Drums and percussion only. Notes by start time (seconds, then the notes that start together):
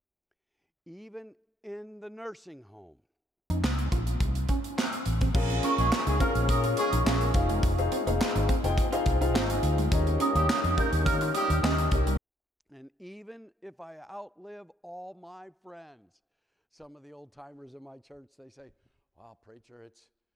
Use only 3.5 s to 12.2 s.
3.50 closed hi-hat
3.64 snare, clap
3.79 closed hi-hat
3.92 kick, closed hi-hat
4.07 closed hi-hat
4.20 kick, closed hi-hat
4.35 closed hi-hat
4.49 kick, closed hi-hat
4.64 closed hi-hat
4.79 snare, clap
4.93 closed hi-hat
5.06 closed hi-hat
5.21 kick, closed hi-hat
5.35 kick, crash
5.50 closed hi-hat
5.63 closed hi-hat
5.78 closed hi-hat
5.92 snare, clap
6.07 closed hi-hat
6.20 kick, closed hi-hat
6.35 closed hi-hat
6.49 kick, closed hi-hat
6.64 closed hi-hat
6.77 closed hi-hat
6.93 closed hi-hat
7.07 snare, clap
7.21 closed hi-hat
7.34 kick, closed hi-hat
7.49 closed hi-hat
7.63 kick, closed hi-hat
7.78 closed hi-hat
7.92 closed hi-hat
8.07 closed hi-hat
8.21 snare, clap
8.36 closed hi-hat
8.49 kick, closed hi-hat
8.64 closed hi-hat
8.78 kick, closed hi-hat
8.93 closed hi-hat
9.06 kick, closed hi-hat
9.22 closed hi-hat
9.36 snare, clap
9.50 closed hi-hat
9.63 closed hi-hat
9.78 closed hi-hat
9.92 kick, closed hi-hat
10.07 closed hi-hat
10.20 closed hi-hat
10.36 closed hi-hat
10.50 snare, clap
10.64 closed hi-hat
10.78 kick, closed hi-hat
10.93 closed hi-hat
11.06 kick, closed hi-hat
11.21 closed hi-hat
11.35 closed hi-hat
11.50 closed hi-hat
11.64 snare, clap
11.78 closed hi-hat
11.91 kick, closed hi-hat
12.07 closed hi-hat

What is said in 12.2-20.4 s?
And even if I outlive all my friends, some of the old timers in my church, they say, Wow, preacher, it's,